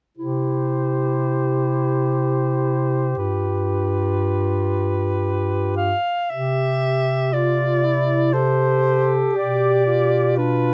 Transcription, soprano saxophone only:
0.18 3.14 C5 soft
3.18 5.74 B4 soft
5.77 6.31 F5 soft
6.30 7.35 E5 soft
7.33 8.35 D5 soft
8.33 9.18 C5 medium
9.35 10.35 D5 soft
10.38 10.73 B4 medium

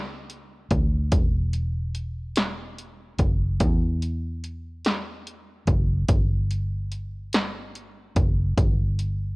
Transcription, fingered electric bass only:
0.00 0.67 C#2 loud
0.71 1.09 D2 medium
1.12 3.15 E1 loud
3.19 3.62 F#1 medium
3.60 5.63 E2 loud
5.67 6.06 F#1 loud
6.09 8.12 G1 loud
8.16 8.55 F#1 loud
8.57 9.36 G1 loud

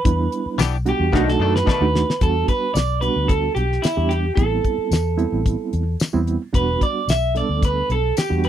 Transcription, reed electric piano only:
0.05 0.59 G3 medium
0.05 0.59 B3 medium
0.05 0.60 D4 medium
0.05 0.60 E4 medium
0.85 1.13 G3 medium
0.85 1.13 B3 medium
0.85 1.11 D4 medium
0.85 1.11 F#4 medium
1.12 1.67 A3 medium
1.12 1.67 D4 medium
1.12 1.67 D#4 medium
1.12 1.67 F#4 loud
1.81 2.08 A3 medium
1.81 2.08 D4 medium
1.81 2.08 D#4 medium
1.81 2.09 F#4 medium
2.21 2.76 G3 medium
2.21 2.76 B3 medium
2.21 2.76 D4 medium
2.21 2.76 F#4 medium
3.02 3.66 G3 medium
3.02 3.66 B3 medium
3.02 3.67 D4 medium
3.02 3.67 F#4 medium
3.97 4.24 G3 medium
3.97 4.25 B3 medium
3.97 4.25 D4 medium
3.97 4.24 G4 medium
4.36 4.92 G3 medium
4.36 4.92 B3 medium
4.36 4.92 C4 medium
4.36 4.92 E4 medium
5.17 5.82 G3 medium
5.17 5.82 B3 medium
5.17 5.82 C4 medium
5.17 5.82 E4 medium
6.13 6.41 G3 medium
6.13 6.41 B3 medium
6.13 6.41 C4 medium
6.13 6.41 E4 loud
6.53 7.08 G3 medium
6.53 7.08 B3 medium
6.53 7.08 D4 medium
6.53 7.08 F#4 medium
7.35 7.99 G3 medium
7.35 7.99 B3 medium
7.35 7.99 D4 medium
7.35 7.99 A4 medium
8.30 8.48 G3 medium
8.30 8.48 B3 medium
8.30 8.48 D4 medium
8.30 8.48 F#4 medium

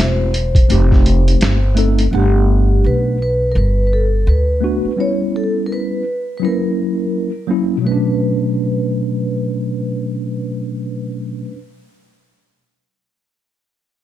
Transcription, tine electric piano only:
0.00 0.31 A3 medium
0.00 0.31 C4 medium
0.00 0.32 E4 medium
0.00 0.32 F#4 medium
0.68 1.58 A3 medium
0.68 1.58 C4 medium
0.68 1.59 D#4 medium
0.68 1.60 G4 medium
1.75 2.04 A3 medium
1.75 2.05 C4 medium
1.75 2.05 D#4 medium
1.75 2.06 A4 medium
2.11 3.17 A3 medium
2.11 3.17 B3 medium
2.11 3.18 D4 medium
2.11 3.18 F#5 medium
4.61 4.90 A3 medium
4.61 4.90 B3 medium
4.61 4.91 D4 medium
4.61 4.92 F#4 medium
4.96 6.02 G3 medium
4.96 6.03 B3 medium
4.96 6.03 C#4 medium
4.96 6.04 E4 medium
6.40 7.29 F#3 medium
6.40 6.49 G3 soft
6.40 7.30 C#4 medium
6.40 7.31 E4 medium
6.47 7.33 A#3 medium
7.47 7.76 F#3 medium
7.47 7.76 A#3 medium
7.47 7.77 C#4 medium
7.47 7.78 E4 medium
7.77 11.44 B2 medium
7.77 11.48 F#3 medium
7.85 11.51 A3 medium
7.85 11.55 C#4 medium
7.92 11.58 D4 medium

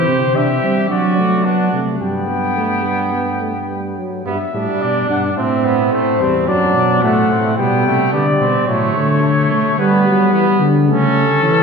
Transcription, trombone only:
0.00 0.31 C4 medium
0.37 0.48 D4 medium
0.63 0.89 C4 medium
0.89 1.19 D4 medium
1.17 1.47 A3 medium
1.45 1.72 B3 medium
1.72 1.99 A3 medium
2.00 2.30 G3 medium
2.28 2.56 B3 medium
2.57 2.86 A3 medium
2.84 3.14 G3 medium
3.13 3.40 B3 medium
3.41 3.54 A3 medium
3.70 3.99 G3 medium
3.98 4.24 F#3 medium
4.25 4.38 G3 medium
4.54 5.08 G3 medium
5.09 5.22 D4 medium
5.37 6.19 C4 loud
6.21 6.47 G3 medium
6.48 7.02 F#3 medium
7.03 7.57 A3 medium
7.58 8.12 G3 loud
8.14 8.70 G3 medium
8.68 8.98 F#3 medium
8.96 9.78 A3 medium
9.79 10.05 G3 medium
10.07 10.33 F#3 medium
10.34 10.46 E3 medium
10.62 10.90 G3 medium
10.88 11.24 A3 medium
11.43 11.62 E3 medium

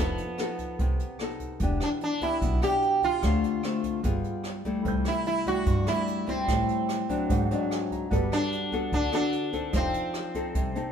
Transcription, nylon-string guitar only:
0.00 0.78 F3 soft
0.00 0.25 B3 soft
0.00 0.25 D#4 soft
0.00 0.25 A4 medium
0.39 0.94 B3 medium
0.39 0.94 D#4 soft
0.39 0.94 A4 medium
0.80 1.59 C3 medium
1.21 1.60 B3 soft
1.21 1.60 D#4 soft
1.21 1.60 A4 soft
1.62 2.41 E3 soft
1.62 2.02 B3 soft
1.62 2.02 D4 soft
1.62 2.02 G4 soft
2.21 2.59 B3 medium
2.21 2.59 D4 medium
2.21 2.59 G4 medium
2.42 3.21 B2 medium
2.63 3.22 B3 medium
2.63 3.22 D4 medium
2.63 3.22 G4 medium
3.23 4.03 D3 soft
3.23 3.61 A3 soft
3.23 3.61 C4 soft
3.23 3.61 F4 medium
3.64 4.01 A3 medium
3.64 4.02 C4 medium
3.64 4.02 F4 medium
4.04 4.64 G3 medium
4.04 4.45 B3 medium
4.04 4.45 F4 medium
4.04 4.45 G#4 medium
4.65 5.43 G3 medium
4.65 5.44 A3 medium
4.65 5.44 E4 medium
4.85 5.64 C3 soft
5.46 5.84 G3 medium
5.46 5.84 A3 soft
5.46 5.84 E4 medium
5.66 6.45 G2 medium
5.87 6.24 G3 medium
5.87 6.25 A3 medium
5.87 6.25 E4 medium
6.27 7.05 G3 soft
6.27 7.06 C4 medium
6.27 7.06 E4 medium
6.48 7.27 A2 soft
7.09 7.47 F#3 medium
7.09 7.47 C4 medium
7.09 7.47 D4 medium
7.31 8.10 G#2 medium
7.51 8.08 F#3 medium
7.51 8.08 C4 medium
7.51 8.08 D4 medium
8.11 8.90 G3 soft
8.11 8.69 B3 soft
8.11 8.69 F#4 soft
8.11 8.69 A4 medium
8.72 9.09 B3 medium
8.72 9.10 F#4 medium
8.72 9.10 A4 medium
8.93 9.72 D3 medium
9.12 9.50 B3 medium
9.12 9.50 F#4 medium
9.12 9.50 A4 medium
9.53 10.31 C4 medium
9.53 10.31 D#4 medium
9.53 10.32 A4 medium
9.73 10.53 F3 soft
10.35 10.72 C4 medium
10.35 10.72 D#4 medium
10.35 10.72 A4 medium
10.56 10.91 C3 medium
10.75 10.91 C4 soft
10.75 10.91 D#4 medium
10.75 10.91 A4 medium

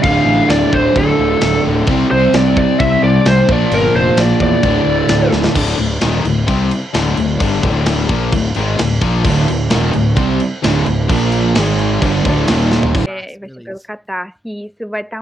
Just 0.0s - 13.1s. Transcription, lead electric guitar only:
0.04 0.50 F5 loud
0.50 0.74 D5 loud
0.74 0.97 C5 loud
0.98 1.62 A4 medium
2.11 2.35 C5 loud
2.35 2.56 D5 loud
2.58 2.79 D5 loud
2.80 3.03 E5 loud
3.04 3.25 D5 medium
3.28 3.48 C5 medium
3.52 3.72 D5 medium
3.74 3.96 A#4 medium
3.96 4.17 C5 loud
4.20 4.41 D5 loud
4.43 5.30 D5 loud

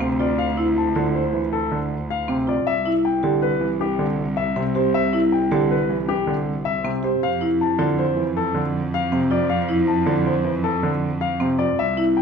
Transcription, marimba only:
0.00 0.25 C4 medium
0.20 0.44 F4 medium
0.57 0.82 E4 medium
0.95 1.20 F4 medium
2.28 2.53 C4 medium
2.47 2.72 F4 medium
2.86 3.10 E4 medium
3.23 3.48 G4 medium
4.56 4.81 C4 medium
4.75 5.00 G4 medium
5.13 5.38 E4 medium
5.51 5.76 G4 medium
6.85 7.09 C4 medium
7.03 7.28 G4 medium
7.41 7.66 E4 medium
7.79 8.04 F4 medium
9.12 9.37 C4 medium
9.31 9.56 F4 medium
9.69 9.94 E4 medium
10.07 10.32 F4 medium
11.40 11.65 C4 medium
11.59 11.84 F4 medium
11.97 12.22 E4 medium

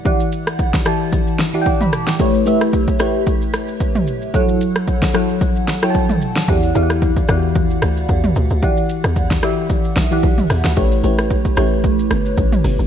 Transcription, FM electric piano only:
0.00 0.05 E3 medium
0.00 0.05 E4 medium
0.00 0.06 G4 medium
0.00 0.06 D5 medium
0.00 0.06 F#5 medium
0.05 0.71 E3 medium
0.05 0.71 E4 medium
0.05 0.71 G4 medium
0.05 0.71 D5 medium
0.05 0.71 F#5 medium
0.86 1.39 E3 medium
0.86 1.39 E4 medium
0.86 1.40 G4 medium
0.86 1.40 D5 medium
0.86 1.40 A5 medium
1.54 2.07 E3 medium
1.54 2.08 E4 medium
1.54 2.08 G4 medium
1.54 2.08 D5 medium
1.54 1.60 F#5 medium
1.62 1.70 G5 medium
1.66 1.80 D6 medium
1.81 2.07 B5 medium
2.08 2.33 G5 medium
2.19 2.42 A3 medium
2.19 2.42 E4 medium
2.19 2.42 G4 medium
2.19 2.42 B4 medium
2.19 2.42 C#5 medium
2.46 2.90 A3 medium
2.46 2.90 E4 medium
2.46 2.91 G4 medium
2.46 2.91 B4 medium
2.46 2.91 E5 medium
3.00 3.86 A3 medium
3.00 3.86 E4 medium
3.00 3.87 G4 medium
3.00 3.87 B4 medium
3.00 3.87 C#5 medium
4.34 4.99 F#3 medium
4.34 4.99 E4 medium
4.34 5.00 A4 medium
4.34 5.00 C#5 medium
4.34 5.00 F#5 loud
5.14 5.68 F#3 medium
5.14 5.68 E4 medium
5.14 5.68 A4 medium
5.14 5.68 C#5 medium
5.14 5.69 F#5 medium
5.82 6.36 F#3 medium
5.82 6.36 E4 medium
5.82 6.36 A4 medium
5.82 6.37 C#5 medium
5.82 5.89 G5 medium
5.90 6.40 A5 medium
6.48 6.70 E3 medium
6.48 6.70 E4 medium
6.48 6.71 G4 medium
6.48 6.71 D5 medium
6.48 6.71 F#5 medium
6.75 7.19 E3 medium
6.75 7.19 E4 medium
6.75 7.19 G4 medium
6.75 7.19 D5 medium
6.75 6.83 F5 medium
6.83 7.23 F#5 medium
7.29 8.15 E3 medium
7.29 8.15 E4 medium
7.29 7.36 F#4 medium
7.29 8.15 D5 medium
7.29 8.16 F#5 medium
7.36 8.19 G4 medium
8.62 9.28 E3 medium
8.62 9.28 E4 medium
8.62 9.28 G4 medium
8.62 9.28 D5 medium
8.62 9.29 F#5 medium
9.43 9.96 E3 medium
9.43 9.97 E4 medium
9.43 9.97 G4 medium
9.43 9.97 D5 medium
9.43 9.97 E5 medium
10.11 10.65 E3 medium
10.11 10.65 E4 medium
10.11 10.65 G4 medium
10.11 10.65 D5 medium
10.11 10.66 F#5 loud
10.77 10.99 A3 medium
10.77 10.99 E4 medium
10.77 10.99 G4 medium
10.77 10.99 B4 medium
10.77 11.00 C#5 medium
11.03 11.48 A3 medium
11.03 11.48 E4 medium
11.03 11.48 G4 medium
11.03 11.48 B4 medium
11.03 11.48 C#5 medium
11.57 12.43 A3 medium
11.57 12.43 E4 medium
11.57 12.44 G4 medium
11.57 12.44 B4 medium
11.57 12.44 C#5 medium

